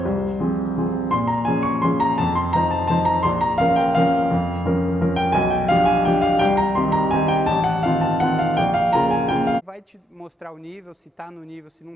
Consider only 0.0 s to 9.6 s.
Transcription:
\new Staff \with { instrumentName = "Grand piano" } { \time 3/4 \key f \minor \tempo 4 = 168 << { c''2. | c'''8 bes''8 aes''8 des'''8 c'''8 bes''8 | a''8 c'''8 bes''8 a''8 a''8 bes''8 | c'''8 bes''8 f''8 g''8 f''4~ |
f''2~ f''8 g''8 | aes''8 g''8 f''8 aes''8 g''8 f''8 | g''8 bes''8 c'''8 bes''8 aes''8 g''8 | a''8 ges''8 f''8 a''8 ges''8 f''8 |
g''8 f''8 bes''8 aes''8 g''8 f''8 | } \\ { c,4 <f c' aes'>4 <f c' aes'>4 | bes,4 <f des' aes'>4 <f des' aes'>4 | f,4 <f ees' c''>4 <f ees' c''>4 | bes,,4 <f des' bes'>4 <f des' bes'>4 |
f,4 <f des' bes'>4 <f des' bes'>4 | b,,4 <f d' g'>4 <f d' g'>4 | c,4 <ees c' g'>4 <ees c' g'>4 | a,,4 <ees c' f'>4 <ees c' f'>4 |
bes,,4 <des bes f'>4 <des bes f'>4 | } >> }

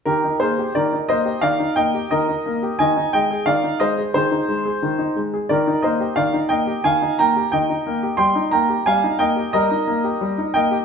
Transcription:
\new Staff \with { instrumentName = "Grand piano" } { \time 4/4 \key ees \major \tempo 4 = 89 << { <g' bes'>8 <aes' c''>8 <bes' d''>8 <c'' ees''>8 <d'' f''>8 <ees'' g''>8 <bes' ees''>4 | <ees'' aes''>8 <ees'' g''>8 <d'' f''>8 <c'' ees''>8 <aes' c''>4. r8 | <bes' d''>8 <c'' ees''>8 <d'' f''>8 <ees'' g''>8 <f'' aes''>8 <g'' bes''>8 <ees'' g''>4 | <g'' c'''>8 <g'' bes''>8 <f'' aes''>8 <ees'' g''>8 <bes' ees''>4. <ees'' g''>8 | } \\ { ees16 ees'16 bes16 g'16 ees16 ees'16 bes16 g'16 ees16 ees'16 bes16 g'16 ees16 ees'16 bes16 g'16 | ees16 ees'16 aes16 aes'16 ees16 ees'16 aes16 aes'16 ees16 ees'16 aes16 aes'16 ees16 ees'16 aes16 aes'16 | ees16 ees'16 bes16 g'16 ees16 ees'16 bes16 g'16 ees16 ees'16 bes16 g'16 ees16 ees'16 bes16 g'16 | g16 ees'16 bes16 g'16 g16 ees'16 bes16 g'16 g16 ees'16 bes16 g'16 g16 ees'16 bes16 g'16 | } >> }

